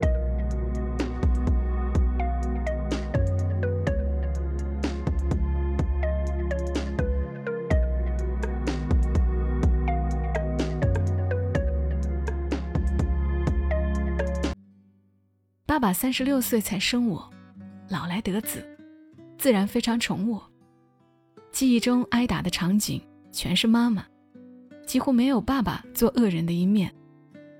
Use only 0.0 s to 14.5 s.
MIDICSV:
0, 0, Header, 1, 5, 480
1, 0, Start_track
1, 0, Tempo, 480000
1, 30, Time_signature, 4, 2, 24, 8
1, 14536, End_track
2, 0, Start_track
2, 0, Title_t, "Synth pluck"
2, 0, Program_c, 0, 84
2, 25, Note_on_c, 0, 75, 105
2, 947, Note_off_c, 0, 75, 0
2, 2196, Note_on_c, 0, 77, 76
2, 2644, Note_off_c, 0, 77, 0
2, 2666, Note_on_c, 0, 75, 82
2, 3119, Note_off_c, 0, 75, 0
2, 3140, Note_on_c, 0, 73, 73
2, 3596, Note_off_c, 0, 73, 0
2, 3628, Note_on_c, 0, 71, 74
2, 3857, Note_off_c, 0, 71, 0
2, 3867, Note_on_c, 0, 73, 113
2, 4788, Note_off_c, 0, 73, 0
2, 6029, Note_on_c, 0, 75, 76
2, 6480, Note_off_c, 0, 75, 0
2, 6510, Note_on_c, 0, 73, 82
2, 6961, Note_off_c, 0, 73, 0
2, 6989, Note_on_c, 0, 71, 82
2, 7440, Note_off_c, 0, 71, 0
2, 7466, Note_on_c, 0, 70, 83
2, 7696, Note_off_c, 0, 70, 0
2, 7704, Note_on_c, 0, 75, 104
2, 8627, Note_off_c, 0, 75, 0
2, 9877, Note_on_c, 0, 77, 84
2, 10325, Note_off_c, 0, 77, 0
2, 10347, Note_on_c, 0, 75, 82
2, 10800, Note_off_c, 0, 75, 0
2, 10821, Note_on_c, 0, 73, 73
2, 11276, Note_off_c, 0, 73, 0
2, 11309, Note_on_c, 0, 71, 74
2, 11537, Note_off_c, 0, 71, 0
2, 11547, Note_on_c, 0, 73, 112
2, 12468, Note_off_c, 0, 73, 0
2, 13709, Note_on_c, 0, 75, 75
2, 14160, Note_off_c, 0, 75, 0
2, 14192, Note_on_c, 0, 73, 87
2, 14536, Note_off_c, 0, 73, 0
2, 14536, End_track
3, 0, Start_track
3, 0, Title_t, "Ambient pad"
3, 0, Program_c, 1, 92
3, 29, Note_on_c, 1, 59, 76
3, 30, Note_on_c, 1, 51, 87
3, 30, Note_on_c, 1, 56, 77
3, 30, Note_on_c, 1, 66, 95
3, 3831, Note_off_c, 1, 51, 0
3, 3831, Note_off_c, 1, 59, 0
3, 3831, Note_off_c, 1, 66, 0
3, 3869, Note_on_c, 1, 65, 96
3, 3870, Note_on_c, 1, 49, 85
3, 3870, Note_on_c, 1, 53, 79
3, 7670, Note_off_c, 1, 56, 0
3, 7671, Note_off_c, 1, 49, 0
3, 7671, Note_off_c, 1, 53, 0
3, 7671, Note_off_c, 1, 65, 0
3, 7709, Note_on_c, 1, 56, 80
3, 7710, Note_on_c, 1, 51, 85
3, 7710, Note_on_c, 1, 59, 82
3, 7710, Note_on_c, 1, 66, 97
3, 11511, Note_off_c, 1, 51, 0
3, 11511, Note_off_c, 1, 59, 0
3, 11511, Note_off_c, 1, 66, 0
3, 11550, Note_on_c, 1, 49, 88
3, 11550, Note_on_c, 1, 53, 84
3, 11550, Note_on_c, 1, 65, 97
3, 14536, Note_off_c, 1, 49, 0
3, 14536, Note_off_c, 1, 53, 0
3, 14536, Note_off_c, 1, 56, 0
3, 14536, Note_off_c, 1, 65, 0
3, 14536, End_track
4, 0, Start_track
4, 0, Title_t, "808-style bass"
4, 0, Program_c, 2, 38
4, 30, Note_on_c, 2, 35, 107
4, 1190, Note_off_c, 2, 35, 0
4, 1229, Note_on_c, 2, 35, 106
4, 1460, Note_off_c, 2, 35, 0
4, 1472, Note_on_c, 2, 35, 107
4, 1931, Note_off_c, 2, 35, 0
4, 1950, Note_on_c, 2, 35, 107
4, 3110, Note_off_c, 2, 35, 0
4, 3149, Note_on_c, 2, 42, 106
4, 3840, Note_off_c, 2, 42, 0
4, 3870, Note_on_c, 2, 37, 105
4, 5030, Note_off_c, 2, 37, 0
4, 5069, Note_on_c, 2, 37, 106
4, 5300, Note_off_c, 2, 37, 0
4, 5312, Note_on_c, 2, 37, 108
4, 5772, Note_off_c, 2, 37, 0
4, 5790, Note_on_c, 2, 37, 105
4, 6950, Note_off_c, 2, 37, 0
4, 6989, Note_on_c, 2, 37, 105
4, 7220, Note_off_c, 2, 37, 0
4, 7710, Note_on_c, 2, 35, 106
4, 8870, Note_off_c, 2, 35, 0
4, 8908, Note_on_c, 2, 35, 106
4, 9140, Note_off_c, 2, 35, 0
4, 9152, Note_on_c, 2, 35, 106
4, 9612, Note_off_c, 2, 35, 0
4, 9630, Note_on_c, 2, 35, 108
4, 10790, Note_off_c, 2, 35, 0
4, 10829, Note_on_c, 2, 42, 108
4, 11520, Note_off_c, 2, 42, 0
4, 11551, Note_on_c, 2, 37, 107
4, 12710, Note_off_c, 2, 37, 0
4, 12749, Note_on_c, 2, 37, 108
4, 12980, Note_off_c, 2, 37, 0
4, 12992, Note_on_c, 2, 37, 103
4, 13452, Note_off_c, 2, 37, 0
4, 13470, Note_on_c, 2, 37, 105
4, 14536, Note_off_c, 2, 37, 0
4, 14536, End_track
5, 0, Start_track
5, 0, Title_t, "Drums"
5, 30, Note_on_c, 9, 36, 102
5, 30, Note_on_c, 9, 42, 77
5, 130, Note_off_c, 9, 36, 0
5, 130, Note_off_c, 9, 42, 0
5, 510, Note_on_c, 9, 42, 72
5, 610, Note_off_c, 9, 42, 0
5, 750, Note_on_c, 9, 42, 63
5, 850, Note_off_c, 9, 42, 0
5, 990, Note_on_c, 9, 42, 74
5, 998, Note_on_c, 9, 38, 114
5, 1090, Note_off_c, 9, 42, 0
5, 1098, Note_off_c, 9, 38, 0
5, 1229, Note_on_c, 9, 36, 92
5, 1230, Note_on_c, 9, 42, 39
5, 1329, Note_off_c, 9, 36, 0
5, 1330, Note_off_c, 9, 42, 0
5, 1350, Note_on_c, 9, 42, 68
5, 1450, Note_off_c, 9, 42, 0
5, 1471, Note_on_c, 9, 42, 74
5, 1472, Note_on_c, 9, 36, 85
5, 1571, Note_off_c, 9, 42, 0
5, 1572, Note_off_c, 9, 36, 0
5, 1950, Note_on_c, 9, 36, 104
5, 1950, Note_on_c, 9, 42, 76
5, 2050, Note_off_c, 9, 36, 0
5, 2050, Note_off_c, 9, 42, 0
5, 2430, Note_on_c, 9, 42, 69
5, 2530, Note_off_c, 9, 42, 0
5, 2670, Note_on_c, 9, 42, 69
5, 2770, Note_off_c, 9, 42, 0
5, 2910, Note_on_c, 9, 42, 79
5, 2918, Note_on_c, 9, 38, 109
5, 3010, Note_off_c, 9, 42, 0
5, 3018, Note_off_c, 9, 38, 0
5, 3149, Note_on_c, 9, 36, 98
5, 3150, Note_on_c, 9, 42, 39
5, 3249, Note_off_c, 9, 36, 0
5, 3250, Note_off_c, 9, 42, 0
5, 3270, Note_on_c, 9, 42, 69
5, 3370, Note_off_c, 9, 42, 0
5, 3391, Note_on_c, 9, 42, 73
5, 3491, Note_off_c, 9, 42, 0
5, 3869, Note_on_c, 9, 42, 78
5, 3870, Note_on_c, 9, 36, 103
5, 3969, Note_off_c, 9, 42, 0
5, 3970, Note_off_c, 9, 36, 0
5, 4350, Note_on_c, 9, 42, 71
5, 4450, Note_off_c, 9, 42, 0
5, 4589, Note_on_c, 9, 42, 68
5, 4689, Note_off_c, 9, 42, 0
5, 4829, Note_on_c, 9, 42, 76
5, 4837, Note_on_c, 9, 38, 107
5, 4929, Note_off_c, 9, 42, 0
5, 4937, Note_off_c, 9, 38, 0
5, 5069, Note_on_c, 9, 36, 90
5, 5069, Note_on_c, 9, 42, 39
5, 5169, Note_off_c, 9, 36, 0
5, 5169, Note_off_c, 9, 42, 0
5, 5190, Note_on_c, 9, 42, 71
5, 5289, Note_off_c, 9, 42, 0
5, 5311, Note_on_c, 9, 42, 75
5, 5312, Note_on_c, 9, 36, 87
5, 5411, Note_off_c, 9, 42, 0
5, 5412, Note_off_c, 9, 36, 0
5, 5790, Note_on_c, 9, 36, 104
5, 5790, Note_on_c, 9, 42, 76
5, 5890, Note_off_c, 9, 36, 0
5, 5890, Note_off_c, 9, 42, 0
5, 6270, Note_on_c, 9, 42, 71
5, 6369, Note_off_c, 9, 42, 0
5, 6510, Note_on_c, 9, 42, 40
5, 6589, Note_off_c, 9, 42, 0
5, 6589, Note_on_c, 9, 42, 54
5, 6669, Note_off_c, 9, 42, 0
5, 6669, Note_on_c, 9, 42, 64
5, 6749, Note_off_c, 9, 42, 0
5, 6749, Note_on_c, 9, 42, 76
5, 6757, Note_on_c, 9, 38, 109
5, 6849, Note_off_c, 9, 42, 0
5, 6857, Note_off_c, 9, 38, 0
5, 6988, Note_on_c, 9, 42, 63
5, 6989, Note_on_c, 9, 36, 95
5, 7088, Note_off_c, 9, 42, 0
5, 7089, Note_off_c, 9, 36, 0
5, 7709, Note_on_c, 9, 42, 81
5, 7710, Note_on_c, 9, 36, 111
5, 7809, Note_off_c, 9, 42, 0
5, 7810, Note_off_c, 9, 36, 0
5, 8190, Note_on_c, 9, 42, 70
5, 8290, Note_off_c, 9, 42, 0
5, 8429, Note_on_c, 9, 42, 68
5, 8437, Note_on_c, 9, 37, 103
5, 8529, Note_off_c, 9, 42, 0
5, 8537, Note_off_c, 9, 37, 0
5, 8669, Note_on_c, 9, 42, 80
5, 8677, Note_on_c, 9, 38, 113
5, 8769, Note_off_c, 9, 42, 0
5, 8777, Note_off_c, 9, 38, 0
5, 8909, Note_on_c, 9, 36, 102
5, 8909, Note_on_c, 9, 42, 42
5, 9009, Note_off_c, 9, 36, 0
5, 9009, Note_off_c, 9, 42, 0
5, 9030, Note_on_c, 9, 42, 72
5, 9130, Note_off_c, 9, 42, 0
5, 9151, Note_on_c, 9, 42, 77
5, 9152, Note_on_c, 9, 36, 88
5, 9251, Note_off_c, 9, 42, 0
5, 9252, Note_off_c, 9, 36, 0
5, 9629, Note_on_c, 9, 42, 78
5, 9630, Note_on_c, 9, 36, 111
5, 9729, Note_off_c, 9, 42, 0
5, 9730, Note_off_c, 9, 36, 0
5, 10110, Note_on_c, 9, 42, 76
5, 10210, Note_off_c, 9, 42, 0
5, 10349, Note_on_c, 9, 42, 67
5, 10357, Note_on_c, 9, 37, 104
5, 10449, Note_off_c, 9, 42, 0
5, 10457, Note_off_c, 9, 37, 0
5, 10590, Note_on_c, 9, 42, 75
5, 10598, Note_on_c, 9, 38, 114
5, 10689, Note_off_c, 9, 42, 0
5, 10698, Note_off_c, 9, 38, 0
5, 10829, Note_on_c, 9, 36, 97
5, 10830, Note_on_c, 9, 42, 43
5, 10929, Note_off_c, 9, 36, 0
5, 10930, Note_off_c, 9, 42, 0
5, 10950, Note_on_c, 9, 42, 72
5, 10958, Note_on_c, 9, 37, 96
5, 11050, Note_off_c, 9, 42, 0
5, 11058, Note_off_c, 9, 37, 0
5, 11072, Note_on_c, 9, 42, 74
5, 11172, Note_off_c, 9, 42, 0
5, 11550, Note_on_c, 9, 36, 107
5, 11550, Note_on_c, 9, 42, 78
5, 11650, Note_off_c, 9, 36, 0
5, 11650, Note_off_c, 9, 42, 0
5, 12030, Note_on_c, 9, 42, 73
5, 12130, Note_off_c, 9, 42, 0
5, 12270, Note_on_c, 9, 42, 66
5, 12278, Note_on_c, 9, 37, 98
5, 12370, Note_off_c, 9, 42, 0
5, 12378, Note_off_c, 9, 37, 0
5, 12510, Note_on_c, 9, 42, 75
5, 12518, Note_on_c, 9, 38, 115
5, 12610, Note_off_c, 9, 42, 0
5, 12618, Note_off_c, 9, 38, 0
5, 12749, Note_on_c, 9, 36, 95
5, 12750, Note_on_c, 9, 42, 41
5, 12849, Note_off_c, 9, 36, 0
5, 12850, Note_off_c, 9, 42, 0
5, 12871, Note_on_c, 9, 42, 70
5, 12971, Note_off_c, 9, 42, 0
5, 12992, Note_on_c, 9, 36, 90
5, 12992, Note_on_c, 9, 42, 76
5, 13092, Note_off_c, 9, 36, 0
5, 13092, Note_off_c, 9, 42, 0
5, 13470, Note_on_c, 9, 36, 107
5, 13470, Note_on_c, 9, 42, 79
5, 13570, Note_off_c, 9, 36, 0
5, 13570, Note_off_c, 9, 42, 0
5, 13950, Note_on_c, 9, 42, 72
5, 14050, Note_off_c, 9, 42, 0
5, 14190, Note_on_c, 9, 42, 43
5, 14198, Note_on_c, 9, 37, 99
5, 14270, Note_off_c, 9, 42, 0
5, 14270, Note_on_c, 9, 42, 57
5, 14298, Note_off_c, 9, 37, 0
5, 14350, Note_off_c, 9, 42, 0
5, 14350, Note_on_c, 9, 42, 68
5, 14430, Note_off_c, 9, 42, 0
5, 14430, Note_on_c, 9, 42, 76
5, 14438, Note_on_c, 9, 38, 117
5, 14530, Note_off_c, 9, 42, 0
5, 14536, Note_off_c, 9, 38, 0
5, 14536, End_track
0, 0, End_of_file